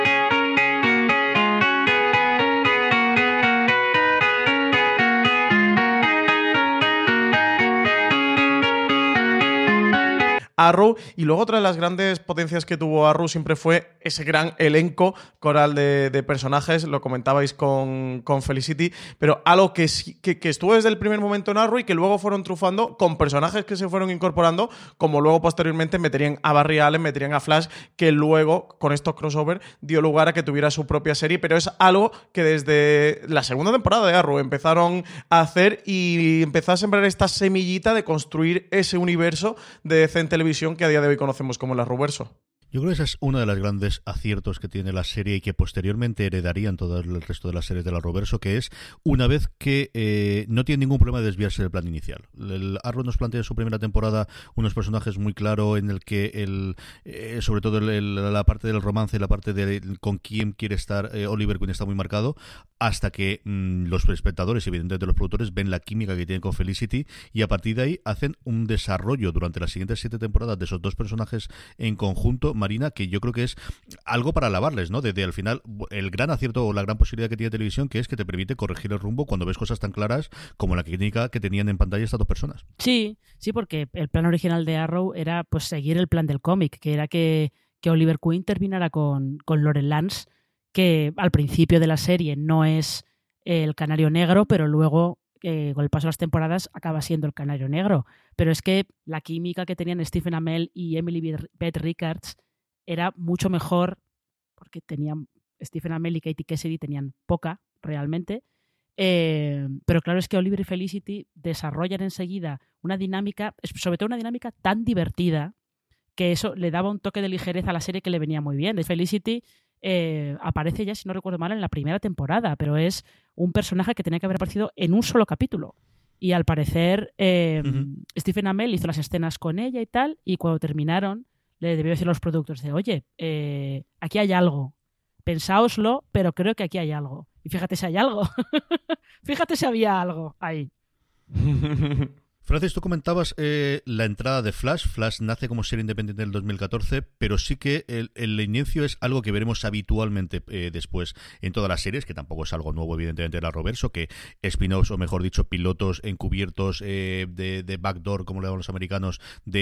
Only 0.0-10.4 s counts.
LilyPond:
\new Staff \with { instrumentName = "Clean electric guitar" } { \time 4/4 \key cis \mixolydian \tempo 4 = 115 <cis' gis'>8 <cis' ais'>8 <cis' gis'>8 <ais fis'>8 <cis' gis'>8 <gis eis'>8 <cis' fis'>8 <b gis'>8 | <b gis'>8 <cis' ais'>8 <b gis'>8 <ais fis'>8 <b gis'>8 <ais fis'>8 <fis' b'>8 <dis' b'>8 | <b gis'>8 <cis' ais'>8 <b gis'>8 <ais fis'>8 <b gis'>8 <gis eis'>8 <ais fis'>8 <dis' gis'>8 | <dis' gis'>8 <cis' ais'>8 <dis' gis'>8 <ais fis'>8 <dis' gis'>8 <ais fis'>8 <dis' gis'>8 <cis' gis'>8 |
<cis' gis'>8 <cis' ais'>8 <cis' gis'>8 <ais fis'>8 <cis' gis'>8 <gis eis'>8 <cis' fis'>8 <b gis'>8 | }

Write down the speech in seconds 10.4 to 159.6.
Arrow. Y luego otra de las grandes potencias que tuvo Arrow siempre fue ese gran elenco coral de, personajes, lo comentabais con, con Felicity, pero algo que, que, que estuvo desde el primer momento en Arrow y que luego fueron trufando con personajes que se fueron incorporando, como luego posteriormente meterían a Barry Allen, meterían a Flash, que luego con estos crossover dio lugar a que tuviera su propia serie, pero es algo que desde la segunda temporada de Arrow empezaron a hacer y empezó a sembrar esta semillita de construir ese universo de DC televisión que a día de hoy conocemos como el Arrowverso. Yo creo que ese es uno de los grandes aciertos que tiene la serie y que posteriormente heredarían todo el resto de las series de la Roverso, que es una vez que eh, no tiene ningún problema de desviarse del plan inicial. El Arrow nos plantea en su primera temporada unos personajes muy claros en el que el, eh, sobre todo el- la parte del romance, la parte de con quién quiere estar eh, Oliver Queen está muy marcado, hasta que mm, los espectadores evidentemente los productores ven la química que tienen con Felicity y a partir de ahí hacen un desarrollo durante las siguientes siete temporadas de esos dos personajes en conjunto, Marina, que yo creo que es algo para alabarles, ¿no? Desde al final el gran acierto o la gran posibilidad que tiene televisión, que es que te permite corregir el rumbo cuando ves cosas tan claras como la clínica que tenían en pantalla estas dos personas. Sí, sí, porque el plan original de Arrow era pues seguir el plan del cómic, que era que, que Oliver Queen terminara con, con Lance, que al principio de la serie no es el canario negro, pero luego eh, con el paso de las temporadas acaba siendo el canario negro. Pero es que la química que tenían Stephen Amell y Emily Beth Rickards era mucho mejor, porque tenían Stephen Amell y Katie Cassidy tenían poca realmente. Eh, pero claro es que Oliver y Felicity desarrollan enseguida una dinámica, sobre todo una dinámica tan divertida, que eso le daba un toque de ligereza a la serie que le venía muy bien. De Felicity eh, aparece ya, si no recuerdo mal, en la primera temporada, pero es un personaje que tenía que haber aparecido en un solo capítulo. Y al parecer, eh. Stephen Amell hizo las escenas con ella y tal, y cuando terminaron, le debió decir a los productores de, oye, eh, aquí hay algo. Pensáoslo, pero creo que aquí hay algo. Y fíjate si hay algo. fíjate si había algo ahí. Francis, tú comentabas eh, la entrada de Flash. Flash nace como serie independiente en el 2014, pero sí que el, inicio es algo que veremos habitualmente eh, después en todas las series, que tampoco es algo nuevo, evidentemente, de la Roverso, que spin-offs, o mejor dicho, pilotos encubiertos eh, de, backdoor, como le llaman los americanos, de